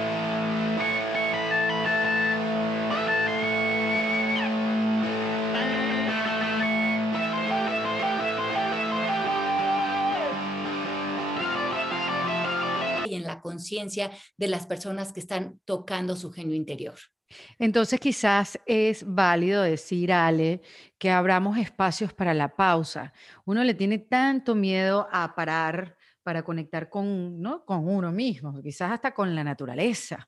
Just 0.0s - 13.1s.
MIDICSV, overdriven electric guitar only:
0, 0, Header, 1, 2, 480
1, 0, Start_track
1, 0, Tempo, 529568
1, 707, Time_signature, 4, 2, 24, 8
1, 11830, End_track
2, 0, Start_track
2, 0, Title_t, "Overdriven electric guitar"
2, 0, Program_c, 0, 29
2, 0, Note_on_c, 0, 45, 71
2, 0, Note_on_c, 0, 52, 87
2, 0, Note_on_c, 0, 57, 90
2, 696, Note_off_c, 0, 45, 0
2, 699, Note_off_c, 0, 52, 0
2, 699, Note_on_c, 0, 45, 87
2, 702, Note_on_c, 0, 52, 85
2, 706, Note_off_c, 0, 57, 0
2, 710, Note_on_c, 0, 57, 100
2, 1670, Note_off_c, 0, 45, 0
2, 1674, Note_on_c, 0, 45, 72
2, 1682, Note_off_c, 0, 52, 0
2, 1686, Note_on_c, 0, 52, 78
2, 1695, Note_off_c, 0, 57, 0
2, 1698, Note_on_c, 0, 57, 90
2, 2632, Note_off_c, 0, 45, 0
2, 2635, Note_on_c, 0, 45, 92
2, 2642, Note_off_c, 0, 52, 0
2, 2645, Note_on_c, 0, 52, 97
2, 2654, Note_off_c, 0, 57, 0
2, 2658, Note_on_c, 0, 57, 108
2, 3582, Note_off_c, 0, 45, 0
2, 3586, Note_on_c, 0, 45, 79
2, 3593, Note_off_c, 0, 52, 0
2, 3596, Note_on_c, 0, 52, 74
2, 3603, Note_off_c, 0, 57, 0
2, 3606, Note_on_c, 0, 57, 82
2, 4549, Note_off_c, 0, 45, 0
2, 4552, Note_on_c, 0, 45, 85
2, 4554, Note_off_c, 0, 52, 0
2, 4558, Note_on_c, 0, 52, 100
2, 4565, Note_off_c, 0, 57, 0
2, 4569, Note_on_c, 0, 57, 104
2, 5495, Note_off_c, 0, 45, 0
2, 5500, Note_off_c, 0, 52, 0
2, 5506, Note_off_c, 0, 57, 0
2, 5506, Note_on_c, 0, 45, 74
2, 5516, Note_on_c, 0, 52, 73
2, 5519, Note_on_c, 0, 57, 87
2, 6450, Note_off_c, 0, 52, 0
2, 6453, Note_off_c, 0, 57, 0
2, 6454, Note_off_c, 0, 45, 0
2, 6461, Note_on_c, 0, 52, 82
2, 6463, Note_on_c, 0, 45, 77
2, 6464, Note_on_c, 0, 57, 89
2, 6754, Note_off_c, 0, 45, 0
2, 6759, Note_off_c, 0, 57, 0
2, 6761, Note_off_c, 0, 52, 0
2, 6765, Note_on_c, 0, 45, 75
2, 6770, Note_on_c, 0, 57, 80
2, 6772, Note_on_c, 0, 52, 70
2, 6935, Note_off_c, 0, 45, 0
2, 6935, Note_off_c, 0, 52, 0
2, 6941, Note_off_c, 0, 57, 0
2, 6946, Note_on_c, 0, 45, 74
2, 6946, Note_on_c, 0, 52, 87
2, 6952, Note_on_c, 0, 57, 95
2, 7231, Note_off_c, 0, 45, 0
2, 7235, Note_off_c, 0, 52, 0
2, 7240, Note_off_c, 0, 57, 0
2, 7242, Note_on_c, 0, 45, 77
2, 7246, Note_on_c, 0, 52, 76
2, 7251, Note_on_c, 0, 57, 75
2, 7399, Note_off_c, 0, 45, 0
2, 7401, Note_off_c, 0, 57, 0
2, 7402, Note_off_c, 0, 52, 0
2, 7410, Note_on_c, 0, 45, 81
2, 7412, Note_on_c, 0, 57, 88
2, 7413, Note_on_c, 0, 52, 81
2, 7693, Note_off_c, 0, 45, 0
2, 7693, Note_off_c, 0, 52, 0
2, 7697, Note_off_c, 0, 57, 0
2, 7704, Note_on_c, 0, 45, 75
2, 7704, Note_on_c, 0, 52, 87
2, 7708, Note_on_c, 0, 57, 84
2, 7874, Note_off_c, 0, 45, 0
2, 7885, Note_off_c, 0, 57, 0
2, 7885, Note_on_c, 0, 45, 89
2, 7886, Note_off_c, 0, 52, 0
2, 7896, Note_on_c, 0, 57, 95
2, 7897, Note_on_c, 0, 52, 88
2, 8179, Note_off_c, 0, 45, 0
2, 8183, Note_off_c, 0, 52, 0
2, 8186, Note_off_c, 0, 57, 0
2, 8190, Note_on_c, 0, 45, 81
2, 8194, Note_on_c, 0, 52, 73
2, 8197, Note_on_c, 0, 57, 79
2, 8365, Note_off_c, 0, 45, 0
2, 8367, Note_off_c, 0, 52, 0
2, 8368, Note_off_c, 0, 57, 0
2, 8370, Note_on_c, 0, 43, 88
2, 8371, Note_on_c, 0, 50, 90
2, 8378, Note_on_c, 0, 55, 102
2, 8671, Note_off_c, 0, 43, 0
2, 8678, Note_off_c, 0, 50, 0
2, 8681, Note_off_c, 0, 55, 0
2, 8681, Note_on_c, 0, 43, 70
2, 8689, Note_on_c, 0, 50, 82
2, 8692, Note_on_c, 0, 55, 78
2, 8856, Note_off_c, 0, 43, 0
2, 8861, Note_off_c, 0, 55, 0
2, 8862, Note_off_c, 0, 50, 0
2, 8867, Note_on_c, 0, 43, 89
2, 8872, Note_on_c, 0, 55, 92
2, 8873, Note_on_c, 0, 50, 84
2, 9156, Note_off_c, 0, 43, 0
2, 9161, Note_off_c, 0, 50, 0
2, 9163, Note_off_c, 0, 55, 0
2, 9167, Note_on_c, 0, 43, 73
2, 9172, Note_on_c, 0, 50, 84
2, 9174, Note_on_c, 0, 55, 87
2, 9338, Note_off_c, 0, 43, 0
2, 9346, Note_off_c, 0, 50, 0
2, 9347, Note_off_c, 0, 55, 0
2, 9349, Note_on_c, 0, 43, 86
2, 9357, Note_on_c, 0, 50, 88
2, 9358, Note_on_c, 0, 55, 91
2, 9645, Note_off_c, 0, 55, 0
2, 9646, Note_off_c, 0, 43, 0
2, 9648, Note_off_c, 0, 50, 0
2, 9656, Note_on_c, 0, 55, 86
2, 9657, Note_on_c, 0, 43, 74
2, 9659, Note_on_c, 0, 50, 73
2, 9820, Note_off_c, 0, 43, 0
2, 9820, Note_off_c, 0, 50, 0
2, 9825, Note_off_c, 0, 55, 0
2, 9830, Note_on_c, 0, 50, 92
2, 9831, Note_on_c, 0, 43, 85
2, 9835, Note_on_c, 0, 55, 107
2, 10112, Note_off_c, 0, 43, 0
2, 10123, Note_off_c, 0, 50, 0
2, 10123, Note_on_c, 0, 43, 78
2, 10126, Note_off_c, 0, 55, 0
2, 10134, Note_on_c, 0, 50, 78
2, 10137, Note_on_c, 0, 55, 83
2, 10291, Note_off_c, 0, 43, 0
2, 10297, Note_off_c, 0, 50, 0
2, 10299, Note_off_c, 0, 55, 0
2, 10312, Note_on_c, 0, 41, 85
2, 10319, Note_on_c, 0, 48, 88
2, 10325, Note_on_c, 0, 53, 96
2, 10598, Note_off_c, 0, 41, 0
2, 10607, Note_off_c, 0, 48, 0
2, 10609, Note_on_c, 0, 41, 77
2, 10611, Note_off_c, 0, 53, 0
2, 10617, Note_on_c, 0, 48, 89
2, 10622, Note_on_c, 0, 53, 84
2, 10775, Note_off_c, 0, 41, 0
2, 10783, Note_off_c, 0, 48, 0
2, 10786, Note_on_c, 0, 41, 82
2, 10789, Note_off_c, 0, 53, 0
2, 10794, Note_on_c, 0, 48, 94
2, 10800, Note_on_c, 0, 53, 96
2, 11081, Note_off_c, 0, 41, 0
2, 11085, Note_off_c, 0, 48, 0
2, 11086, Note_off_c, 0, 53, 0
2, 11092, Note_on_c, 0, 41, 71
2, 11096, Note_on_c, 0, 48, 76
2, 11097, Note_on_c, 0, 53, 88
2, 11258, Note_off_c, 0, 48, 0
2, 11258, Note_off_c, 0, 53, 0
2, 11260, Note_off_c, 0, 41, 0
2, 11269, Note_on_c, 0, 48, 81
2, 11269, Note_on_c, 0, 53, 92
2, 11270, Note_on_c, 0, 41, 88
2, 11552, Note_off_c, 0, 41, 0
2, 11553, Note_off_c, 0, 48, 0
2, 11558, Note_off_c, 0, 53, 0
2, 11563, Note_on_c, 0, 41, 77
2, 11564, Note_on_c, 0, 48, 85
2, 11569, Note_on_c, 0, 53, 90
2, 11726, Note_off_c, 0, 41, 0
2, 11729, Note_off_c, 0, 48, 0
2, 11733, Note_off_c, 0, 53, 0
2, 11737, Note_on_c, 0, 41, 87
2, 11740, Note_on_c, 0, 48, 93
2, 11744, Note_on_c, 0, 53, 97
2, 11830, Note_off_c, 0, 41, 0
2, 11830, Note_off_c, 0, 48, 0
2, 11830, Note_off_c, 0, 53, 0
2, 11830, End_track
0, 0, End_of_file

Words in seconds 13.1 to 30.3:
y en la conciencia de las personas que están tocando su genio interior. Entonces quizás es válido decir, Ale, que abramos espacios para la pausa. Uno le tiene tanto miedo a parar para conectar con, ¿no? con uno mismo, quizás hasta con la naturaleza.